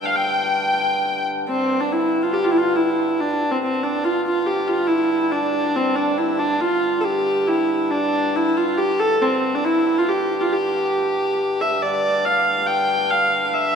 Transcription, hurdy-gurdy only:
0.06 0.17 F5 medium
0.16 1.25 G5 medium
1.48 1.81 C4 medium
1.81 1.92 D4 medium
1.92 2.23 E4 medium
2.23 2.34 F4 medium
2.34 2.45 G4 medium
2.44 2.52 F4 medium
2.51 2.59 E4 medium
2.57 2.77 F4 medium
2.76 3.20 E4 medium
3.20 3.52 D4 medium
3.52 3.62 C4 medium
3.62 3.84 C4 medium
3.84 4.06 D4 medium
4.04 4.25 F4 medium
4.25 4.47 F4 medium
4.47 4.68 G4 medium
4.68 4.91 F4 medium
4.87 5.33 E4 medium
5.32 5.77 D4 medium
5.76 5.99 C4 medium
5.96 6.20 D4 medium
6.18 6.42 E4 medium
6.39 6.63 D4 medium
6.61 7.00 F4 medium
7.00 7.49 G4 medium
7.00 7.08 A4 medium
7.47 7.92 E4 medium
7.91 8.36 D4 medium
8.36 8.57 E4 medium
8.57 8.79 F4 medium
8.78 9.00 G4 medium
9.00 9.22 A4 loud
9.22 9.55 C4 medium
9.55 9.66 D4 medium
9.65 9.98 E4 medium
9.98 10.09 F4 medium
10.08 10.41 G4 medium
10.41 10.52 F4 medium
10.52 11.61 G4 medium
11.61 11.82 E5 medium
11.82 12.25 D5 medium
12.25 12.67 F5 medium
12.67 13.11 G5 medium
13.11 13.45 F5 medium
13.45 13.53 F5 medium
13.53 13.75 E5 medium

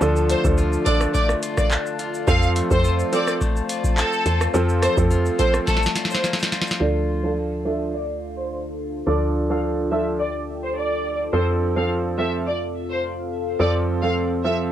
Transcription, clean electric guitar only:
0.00 2.27 D3 medium
0.00 0.29 A3 medium
0.00 0.85 D4 medium
0.00 0.57 F4 medium
0.30 1.14 A3 medium
0.58 1.42 F4 medium
0.86 1.70 D4 medium
1.14 2.56 A3 medium
1.43 1.99 F4 medium
1.71 2.34 D4 medium
1.99 2.84 F4 medium
2.28 4.54 F3 medium
2.56 3.41 A3 medium
2.84 3.69 F4 medium
3.13 3.96 C4 medium
3.41 4.82 A3 medium
3.69 4.25 F4 medium
3.98 5.38 C4 medium
4.26 5.10 F4 medium
4.54 7.37 F3 medium
4.82 5.67 A3 medium
5.11 5.95 F4 medium
5.39 6.24 C4 medium
5.67 7.37 A3 medium
5.96 6.52 F4 medium
6.24 6.39 A#3 medium
6.39 6.87 C4 medium
6.52 7.36 F4 medium

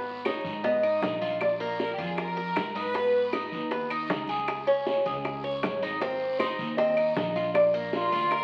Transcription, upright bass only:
0.00 0.39 G#1 medium
0.44 0.98 G#2 loud
1.02 1.92 A#1 medium
1.98 2.52 F2 loud
2.56 3.46 G#2 medium
3.52 4.06 D#2 loud
4.10 5.00 C#2 medium
5.06 5.59 C#2 loud
5.63 6.53 G#1 medium
6.59 7.12 D#2 loud
7.16 8.06 A#1 medium
8.12 8.44 D2 loud

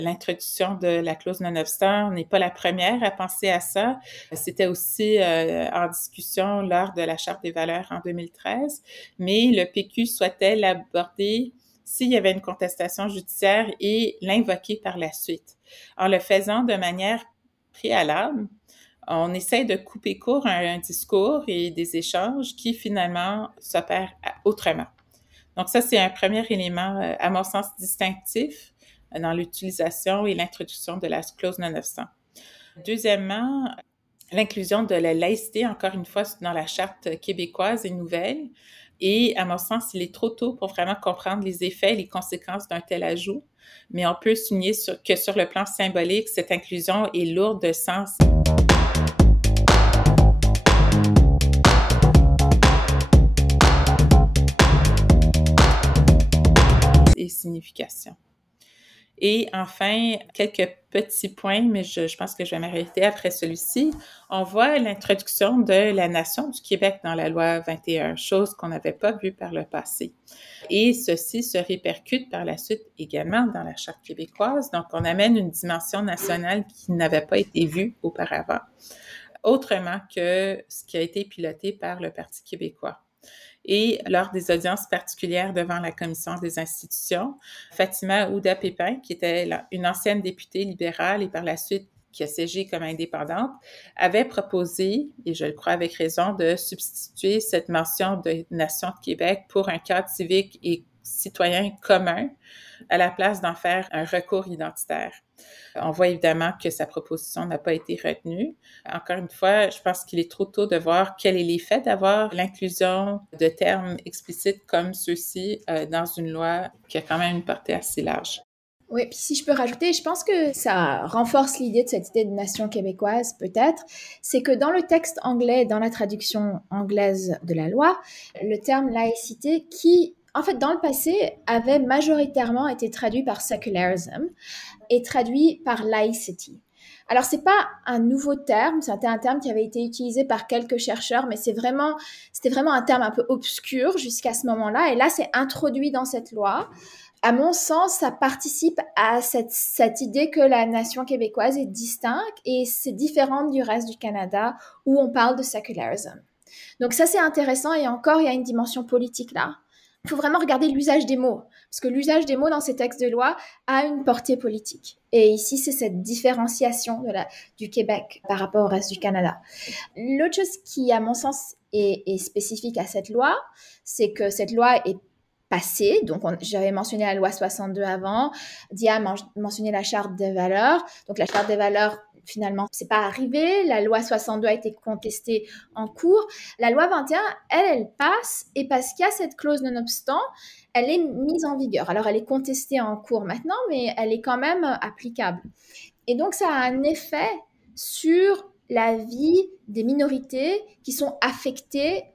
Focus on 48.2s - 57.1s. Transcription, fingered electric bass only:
48.21 48.43 D#2 medium
48.46 48.57 D#2 medium
48.70 48.81 D#2 loud
48.95 49.06 D#2 medium
49.20 49.30 G#1 medium
49.44 49.66 G#1 medium
49.93 50.04 G#1 loud
50.06 50.16 G#1 medium
50.18 50.29 G#1 medium
50.43 50.53 G#1 medium
50.67 50.89 G#1 medium
50.92 51.13 G#2 medium
51.16 51.38 C#2 loud
51.41 51.63 C#2 medium
51.65 51.76 B1 medium
51.90 52.01 B1 medium
52.02 52.13 B1 medium
52.15 52.36 C#2 medium
52.39 52.50 C#2 loud
52.64 52.75 C#2 loud
52.88 52.99 C#2 medium
53.13 53.24 C#2 loud
53.38 53.59 C#2 medium
53.62 53.84 C#2 medium
53.87 53.98 C#2 loud
53.99 54.10 C#2 medium
54.11 54.22 C#2 medium
54.36 54.47 C#2 medium
54.60 54.82 C#2 medium
54.85 55.07 G#1 medium
55.10 55.31 D#2 medium
55.34 55.56 D#2 medium
55.59 55.70 C#2 medium
55.83 55.94 C#2 medium
55.96 56.07 C#2 medium
56.08 56.19 D#2 medium
56.33 56.54 D#2 medium
56.57 56.79 C#2 medium
56.82 57.03 C#2 medium
57.07 57.13 G#1 loud

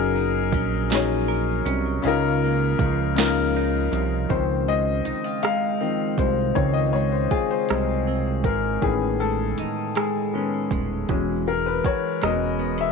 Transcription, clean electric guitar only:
0.00 2.04 F#3 medium
0.00 0.15 F#4 medium
0.00 1.28 A#4 medium
0.16 0.91 D#4 medium
0.54 1.65 C#4 medium
0.91 2.84 D#4 medium
1.28 4.71 A#4 medium
1.66 2.43 C#4 medium
2.05 4.28 C#3 medium
2.44 3.17 A#3 medium
2.81 3.91 F3 medium
3.18 4.38 A#3 medium
3.56 4.39 D#4 medium
3.92 4.68 F3 medium
4.29 6.54 C#3 medium
4.68 5.43 G#3 medium
5.05 5.24 D#4 medium
5.24 7.30 F4 soft
5.43 6.18 G#3 medium
5.81 8.06 C4 medium
6.19 6.93 G#3 medium
6.55 8.82 C#3 medium
6.94 7.70 G#3 medium
7.31 8.90 F4 medium
7.70 8.46 G#3 medium
8.07 8.90 C4 medium
8.46 9.20 G#3 soft
8.82 11.09 A2 medium
9.20 9.96 G#3 medium
9.59 11.17 D#4 medium
9.96 10.72 G#3 medium
10.35 12.59 C#4 medium
10.72 11.47 G#3 medium
11.09 12.91 E3 medium
11.48 12.21 G#3 medium
11.86 12.91 F#4 medium
12.22 12.91 G#3 medium
12.59 12.78 B3 medium
12.78 12.91 C#4 soft

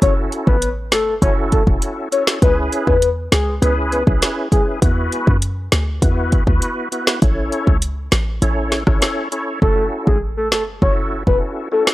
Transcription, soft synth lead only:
0.02 0.13 C#5 loud
0.47 0.69 B4 medium
0.92 1.14 A4 medium
1.22 1.33 C#5 medium
1.52 1.63 A4 medium
2.12 2.23 C#5 medium
2.42 2.53 B4 loud
2.87 3.09 B4 medium
3.32 3.54 G#4 medium
3.62 3.73 B4 medium
3.92 4.03 B4 medium
4.52 4.63 G#4 medium
9.62 9.84 A4 loud
10.07 10.18 G#4 medium
10.37 10.48 A4 medium
10.52 10.63 A4 medium
10.82 10.93 C#5 medium
11.27 11.38 B4 medium
11.72 11.83 A4 medium

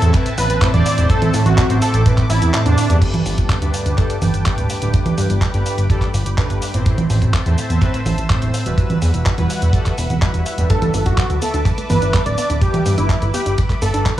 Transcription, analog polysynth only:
0.00 0.11 A2 loud
0.00 0.11 A3 medium
0.00 0.11 C4 loud
0.00 0.11 E4 medium
0.00 0.11 C5 loud
0.14 0.33 A2 loud
0.14 0.33 A3 medium
0.14 0.33 C4 medium
0.14 0.33 E4 medium
0.14 0.33 B4 loud
0.62 0.95 A2 medium
0.62 0.95 A3 medium
0.62 0.95 C4 medium
0.62 0.95 E4 medium
0.62 0.95 C5 loud
0.98 1.31 A2 medium
0.98 1.31 A3 medium
0.98 1.31 C4 medium
0.98 1.31 E4 medium
0.98 1.31 C5 loud
1.34 1.67 A2 medium
1.34 1.67 A3 medium
1.34 1.67 C4 medium
1.34 1.67 E4 medium
1.34 1.67 C5 medium
1.70 2.03 A2 loud
1.70 2.03 A3 medium
1.70 2.03 C4 medium
1.70 2.03 E4 medium
1.70 2.03 C5 loud
2.06 2.25 A2 loud
2.06 2.25 A3 medium
2.06 2.25 C4 medium
2.06 2.25 E4 medium
2.06 2.25 B4 loud
2.54 2.87 A2 medium
2.54 2.87 A3 medium
2.54 2.87 C4 medium
2.54 2.87 E4 medium
2.54 2.87 C5 loud
2.90 3.23 G2 loud
2.90 3.23 A3 medium
2.90 3.23 D4 medium
2.90 3.23 G4 medium
2.90 3.23 B4 loud
3.26 3.59 G2 medium
3.26 3.59 A3 medium
3.26 3.59 D4 medium
3.26 3.59 G4 medium
3.26 3.59 B4 medium
3.62 3.95 G2 loud
3.62 3.95 A3 medium
3.62 3.95 D4 medium
3.62 3.95 G4 medium
3.62 3.95 B4 loud
3.98 4.17 G2 loud
3.98 4.17 A3 medium
3.98 4.17 D4 medium
3.98 4.17 G4 medium
3.98 4.17 A4 loud
4.46 4.79 G2 medium
4.46 4.79 A3 medium
4.46 4.79 D4 medium
4.46 4.79 G4 medium
4.46 4.79 B4 loud
4.82 5.15 G2 medium
4.82 5.15 A3 medium
4.82 5.15 D4 medium
4.82 5.15 G4 medium
4.82 5.15 B4 loud
5.18 5.51 G2 medium
5.18 5.51 A3 medium
5.18 5.51 D4 medium
5.18 5.51 G4 medium
5.18 5.51 B4 medium
5.54 5.87 G2 medium
5.54 5.87 A3 medium
5.54 5.87 D4 medium
5.54 5.87 G4 medium
5.54 5.87 B4 loud
5.90 6.09 G2 medium
5.90 6.09 A3 medium
5.90 6.09 D4 medium
5.90 6.09 G4 medium
5.90 6.09 A4 loud
6.38 6.71 G2 medium
6.38 6.71 A3 medium
6.38 6.71 D4 medium
6.38 6.71 G4 medium
6.38 6.71 B4 loud
6.74 7.07 A2 medium
6.74 7.07 A3 medium
6.74 7.07 C4 medium
6.74 7.07 E4 medium
6.74 7.07 C5 loud
7.10 7.43 A2 medium
7.10 7.43 A3 medium
7.10 7.43 C4 medium
7.10 7.43 E4 medium
7.10 7.43 C5 medium
7.46 7.79 A2 medium
7.46 7.79 A3 medium
7.46 7.79 C4 medium
7.46 7.79 E4 medium
7.46 7.79 C5 loud
7.82 8.01 A2 loud
7.82 8.01 A3 medium
7.82 8.01 C4 medium
7.82 8.01 E4 medium
7.82 8.01 B4 loud
8.30 8.63 A2 medium
8.30 8.63 A3 medium
8.30 8.63 C4 medium
8.30 8.63 E4 medium
8.30 8.63 C5 loud
8.66 8.99 G3 medium
8.66 8.99 E4 medium
8.66 8.99 F#4 medium
8.66 8.99 B4 loud
9.02 9.35 G3 medium
9.02 9.35 E4 medium
9.02 9.35 F#4 medium
9.02 9.35 B4 medium
9.38 9.71 G3 medium
9.38 9.71 E4 medium
9.38 9.71 F#4 medium
9.38 9.71 B4 loud
9.74 9.93 G3 loud
9.74 9.93 E4 medium
9.74 9.93 F#4 medium
9.74 9.93 A4 loud
10.22 10.55 G3 medium
10.22 10.55 E4 medium
10.22 10.55 F#4 medium
10.22 10.55 B4 loud
10.58 10.91 G2 medium
10.58 10.91 A3 medium
10.58 10.91 D4 medium
10.58 10.91 G4 medium
10.58 10.91 B4 loud

